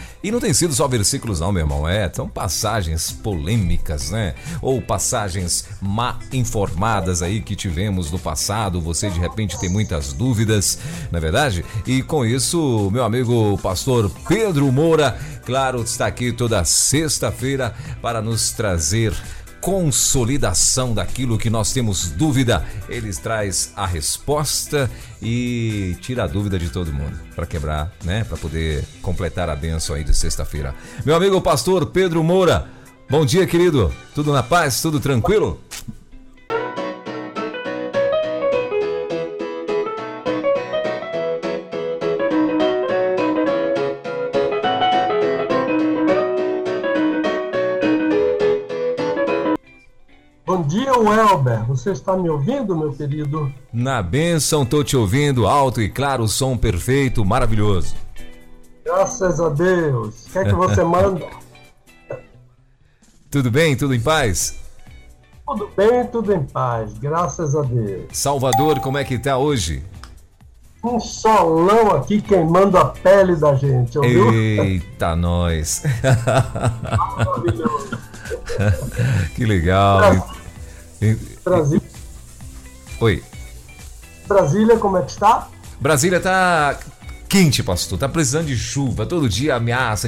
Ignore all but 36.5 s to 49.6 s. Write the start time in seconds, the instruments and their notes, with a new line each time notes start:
Already playing: steel-string acoustic guitar B2
36.50 steel-string acoustic guitar F#3 A3 D#4 F#4, electric slide guitar B4
36.76 steel-string acoustic guitar B2 F#3 A3 D#4 F#4
37.06 steel-string acoustic guitar B2 F#3 A3 D#4 F#4
37.13 electric slide guitar A4
37.35 steel-string acoustic guitar B2 F#3 A3 D#4 F#4, electric slide guitar A4
37.54 electric slide guitar B4
37.65 steel-string acoustic guitar B2 F#3 B3 D#4 F#4
37.93 steel-string acoustic guitar B2 F#3 B3 D#4 F#4, electric slide guitar C#5
38.12 electric slide guitar D#5
38.23 steel-string acoustic guitar B2 F#3 B3 D#4 F#4
38.42 electric slide guitar C#5
38.52 steel-string acoustic guitar B2 F#3 B3 D#4 F#4, electric slide guitar B4
38.71 electric slide guitar G#4
38.81 steel-string acoustic guitar E3 B3 E4 G#4
39.10 steel-string acoustic guitar E3 B3 E4 G#4
39.39 steel-string acoustic guitar E3 B3 E4 G#4
39.68 steel-string acoustic guitar E3 B3 E4 G#4, electric slide guitar G#4
39.86 electric slide guitar A4
39.97 steel-string acoustic guitar B2 F#3 A3 D#4 F#4
40.26 steel-string acoustic guitar B2 F#3 A3 D#4 F#4, electric slide guitar B4
40.44 electric slide guitar C#5
40.55 steel-string acoustic guitar B2 F#3 A3 D#4 F#4, electric slide guitar B4
40.73 electric slide guitar D#5
40.84 steel-string acoustic guitar B2 F#3 A3 D#4 F#4
41.02 electric slide guitar E5
41.13 steel-string acoustic guitar E3 F#3 B3 E4 G#4
41.43 steel-string acoustic guitar E3 F#3 B3 E4 G#4
41.72 steel-string acoustic guitar E3 F#3 B3 E4 G#4
42.01 steel-string acoustic guitar E3 F#3 B3 E4 G#4
42.20 electric slide guitar E4 C#5
42.31 steel-string acoustic guitar B2 F#3 A3 D#4 F#4, electric slide guitar D#4 B4
42.49 electric slide guitar D#4 B4
42.60 steel-string acoustic guitar B2 F#3 A3 D#4 F#4, electric slide guitar F#4 D#5
42.83 electric slide guitar C5
42.88 steel-string acoustic guitar B2 F#3 A3 D#4 F#4, electric slide guitar F#4 C#5
43.17 steel-string acoustic guitar B2 F#3 A3 D#4 F#4, electric slide guitar D#4 B4
43.36 electric slide guitar D#4 B4
43.46 steel-string acoustic guitar C#3 E3 B3 C#4 G#4, electric slide guitar E4 C#5
43.75 steel-string acoustic guitar C#3 E3 B3 C#4 G#4
44.04 steel-string acoustic guitar C#3 E3 B3 C#4 G#4
44.33 steel-string acoustic guitar C#3 E3 B3 C#4 G#4
44.51 electric slide guitar G#4 E5
44.62 steel-string acoustic guitar A2 C3 E3 A3 E4 F#4, electric slide guitar A4 F#5
44.81 electric slide guitar A4 F#5
44.92 steel-string acoustic guitar A2 C3 E3 A3 E4 F#4
45.09 electric slide guitar G#4 E5
45.21 steel-string acoustic guitar A2 C3 E3 A3 E4 F#4
45.39 electric slide guitar G#4 E5
45.50 steel-string acoustic guitar A2 C3 E3 A3 E4 F#4, electric slide guitar E4 C5
45.68 electric slide guitar D#4 B4
45.79 steel-string acoustic guitar B2 F#3 A3 D#4 F#4
45.96 electric slide guitar D#4 B4
46.07 steel-string acoustic guitar B2 F#3 A3 D#4 F#4, electric slide guitar F#4 D#5
46.37 steel-string acoustic guitar B2 F#3 A3 D#4 F#4
46.65 steel-string acoustic guitar B2 F#3 A3 D#4 F#4
46.84 electric slide guitar E4 C#5
46.95 steel-string acoustic guitar B2 F#3 A3 D#4 F#4, electric slide guitar D#4 B4
47.13 electric slide guitar D#4 B4
47.24 steel-string acoustic guitar B2 F#3 A3 D#4 F#4, electric slide guitar F#4 D#5
47.53 steel-string acoustic guitar B2 F#3 A3 D#4 F#4, electric slide guitar F#4 C#5
47.81 steel-string acoustic guitar B2 F#3 A3 D#4 F#4, electric slide guitar D#4 B4
47.99 electric slide guitar D#4 B4
48.10 steel-string acoustic guitar B2 E3 B3 D4 G#4, electric slide guitar G#4 D5
48.40 steel-string acoustic guitar B2 E3 B3 D4 G#4
48.69 steel-string acoustic guitar B2 E3 B3 D4 G#4
48.97 steel-string acoustic guitar B2 E3 B3 D4 G#4
49.16 electric slide guitar E4 C#5
49.27 steel-string acoustic guitar A2 C#3 E3 A3 C#4 G#4, electric slide guitar E4 B4
49.45 electric slide guitar D#4 B4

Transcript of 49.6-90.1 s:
Bom dia, Welber. Você está me ouvindo, meu querido? Na bênção, tô te ouvindo, alto e claro, som perfeito, maravilhoso. Graças a Deus. O que é que você manda? Tudo bem? Tudo em paz? Tudo bem, tudo em paz, graças a Deus. Salvador, como é que tá hoje? Um solão aqui queimando a pele da gente, ouviu? Eita, nós! que legal! Brasília. Oi. Brasília, como é que está? Brasília tá quente, pastor. Tá precisando de chuva. Todo dia ameaça,